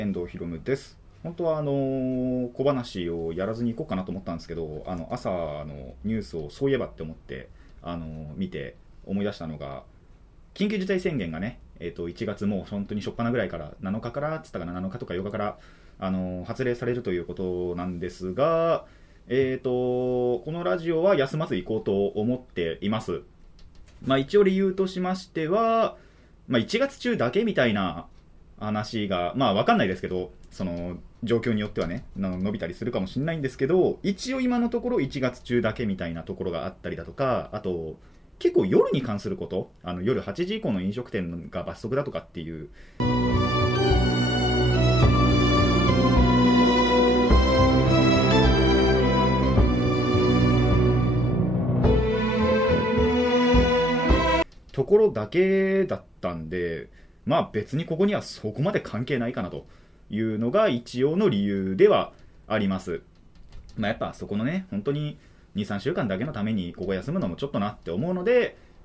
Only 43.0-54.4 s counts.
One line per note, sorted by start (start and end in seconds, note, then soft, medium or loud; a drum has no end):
43.00 47.26 B1 medium
43.00 47.27 B1 medium
43.00 47.26 B2 medium
43.00 45.00 F#3 medium
43.00 43.33 B3 medium
43.00 45.00 D4 medium
43.00 43.35 B4 medium
43.00 43.33 B5 medium
43.04 taiko low-mid soft
43.33 43.76 D4 medium
43.33 43.76 D5 medium
43.33 43.76 D6 medium
43.33 taiko low-mid medium
43.62 taiko low-mid soft
43.74 43.90 G4 medium
43.74 43.91 G5 medium
43.74 43.90 G6 medium
43.87 44.75 F#4 medium
43.87 44.74 F#6 medium
43.87 taiko medium
43.92 44.76 F#5 medium
44.73 45.04 E4 medium
44.73 45.04 E5 medium
44.73 45.03 E6 medium
45.01 49.52 G3 medium
45.01 45.88 D4 medium
45.01 47.26 F4 medium
45.01 45.89 D5 medium
45.01 45.87 D6 loud
45.01 taiko loud
45.32 taiko low-mid soft
45.60 taiko low-mid medium
45.88 46.17 C4 medium
45.88 46.18 C5 medium
45.88 46.17 C6 loud
45.88 taiko low-mid soft
46.16 47.31 B3 loud
46.16 47.31 B4 loud
46.16 47.28 B5 loud
46.16 taiko medium
47.28 49.53 C2 medium
47.28 49.60 C2 medium
47.28 49.53 C3 medium
47.28 47.87 C4 medium
47.28 49.53 E4 medium
47.28 47.86 C5 medium
47.28 47.85 C6 loud
47.28 taiko loud
47.59 taiko low-mid medium
47.86 48.29 E4 medium
47.86 48.29 E5 medium
47.86 48.28 E6 loud
47.86 taiko low-mid medium
48.15 taiko low-mid soft
48.31 48.44 A4 medium
48.31 48.44 A5 medium
48.31 48.44 A6 medium
48.44 49.01 G4 medium
48.44 49.01 G5 medium
48.44 49.00 G6 medium
48.44 taiko medium
49.00 49.31 B3 medium
49.00 49.42 B4 medium
49.00 49.42 B5 medium
49.43 49.57 C4 medium
49.43 49.58 C5 medium
49.43 49.58 C6 medium
49.56 51.64 B1 medium
49.56 51.64 B2 medium
49.56 51.60 B3 medium
49.56 51.24 D4 medium
49.56 51.60 F#4 medium
49.56 51.27 D5 medium
49.56 51.23 D6 medium
49.56 taiko loud
49.80 49.87 B2 soft
49.86 49.94 B2 soft
49.86 taiko low-mid soft
49.95 50.00 B2 soft
50.02 50.08 B2 soft
50.14 50.23 B2 soft
50.14 taiko low-mid medium
50.25 50.31 B2 soft
50.32 50.38 B2 soft
50.39 50.46 B2 soft
50.39 taiko low-mid soft
50.54 50.61 B2 soft
50.62 50.69 B2 medium
50.71 50.77 B2 medium
50.71 taiko medium
50.78 50.84 B2 medium
50.85 50.92 B2 medium
50.94 50.99 B2 medium
51.01 51.06 B2 medium
51.07 51.14 B2 medium
51.15 51.22 B2 medium
51.23 51.29 B2 medium
51.31 51.37 B2 medium
51.39 51.45 B2 medium
51.46 51.52 B2 medium
51.54 51.59 B2 medium
51.60 51.67 B2 medium
51.69 51.75 B2 medium
51.76 51.82 B2 loud
51.83 51.96 E1 medium
51.83 51.92 E2 medium
51.83 54.43 E3 medium
51.83 52.93 A3 medium
51.83 54.06 B3 medium
51.83 52.10 A4 medium
51.83 52.93 A4 medium
51.83 52.10 B4 medium
51.83 taiko loud
52.13 52.40 B4 medium
52.41 52.53 E1 soft
52.41 52.49 E2 soft
52.41 52.50 B4 soft
52.41 52.68 C5 medium
52.68 52.81 E1 medium
52.68 52.77 E2 medium
52.68 52.96 B4 medium
52.68 52.95 B4 medium
52.96 53.08 E1 soft
52.96 53.05 E2 medium
52.96 54.10 B3 medium
52.96 53.25 A4 medium
52.96 54.10 B4 medium
52.96 53.05 B4 soft
52.96 taiko low medium
53.26 54.09 B4 medium
53.53 53.65 E1 medium
53.53 53.61 E2 medium
53.53 53.80 B4 medium
53.53 taiko medium
54.08 54.21 C2 medium
54.08 54.17 C2 medium
54.08 54.43 C4 medium
54.08 54.43 E4 medium
54.08 54.35 C5 medium
54.08 54.38 C5 medium
54.08 54.43 E5 medium
54.08 taiko medium
54.37 54.43 B4 medium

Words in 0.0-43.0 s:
遠藤ひろむです。本当はあの、小話をやらずに行こうかなと思ったんですけどあの朝のニュースをそういえばって思ってあの、見て思い出したのが 緊急事態宣言がね、えー、と1月もう本当に初っ端ぐらいから7日からっつったかな7日とか8日から あの、発令されるということなんですがえっ、ー、と、このラジオは休まず行こうと思っています。まあ一応理由としましては、まあ1月中だけみたいな 話が、まあわかんないですけど、その状況によってはね、伸びたりするかもしれないんですけど、一応今のところ1月中だけみたいなところがあったりだとか、あと、結構夜に関すること、あの夜8時以降の飲食店が罰則だとかっていう